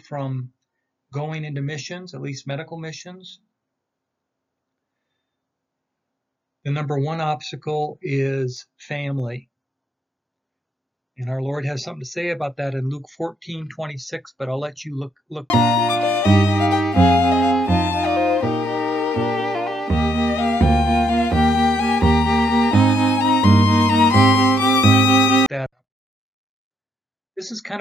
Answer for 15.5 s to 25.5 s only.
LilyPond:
<<
  \new Staff \with { instrumentName = "Violin" } { \time 6/8 \key ees \major \tempo 4. = 85 bes''8. d'''16 d''8 ees''8. f''16 g''8 | f''8. ees''16 f''8 a''8. d''16 c''8 | bes'2~ bes'8 r8 | ees''4 f''8 g''4 f''8 |
g''4 aes''8 bes''4. | aes''4 bes''8 c'''4 bes''8 | c'''4 d'''8 ees'''4. | }
  \new Staff \with { instrumentName = "Violin" } { \time 6/8 \key ees \major f'8 f'4 g'8 g'4 | aes'8 aes'4 f'8 f'4 | g'8 g'4 g'8. f'16 g'8 | g'8 g'8 g'8 f'8 f'8 f'8 |
g'8 g'8 g'8 g'8 g'8 g'8 | ees'8 ees'8 ees'8 ees'8 ees'8 ees'8 | g'8 g'8 g'8 g'8 g'8 g'8 | }
  \new Staff \with { instrumentName = "Viola" } { \time 6/8 \key ees \major d'8 d'4 ees'8 ees'4 | c'8 c'4 ees'8 ees'4 | ees'8 ees'4 d'8 d'4 | bes8 bes8 bes8 bes8 bes8 bes8 |
bes8 bes8 bes8 bes8 bes8 bes8 | c'8 c'8 c'8 bes8 bes8 bes8 | c'8 c'8 c'8 c'8 c'8 c'8 | }
  \new Staff \with { instrumentName = "Cello" } { \clef bass \time 6/8 \key ees \major bes,4. g,4. | f,4. f,4. | bes,4. bes,4. | ees,4. d,4. |
ees,4. ees,4. | aes,4. g,4. | aes,4. aes,4. | }
>>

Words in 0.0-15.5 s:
from going into missions, at least medical missions? The number one obstacle is family. And our Lord has something to say about that in Luke 14, 26, but I'll let you look, look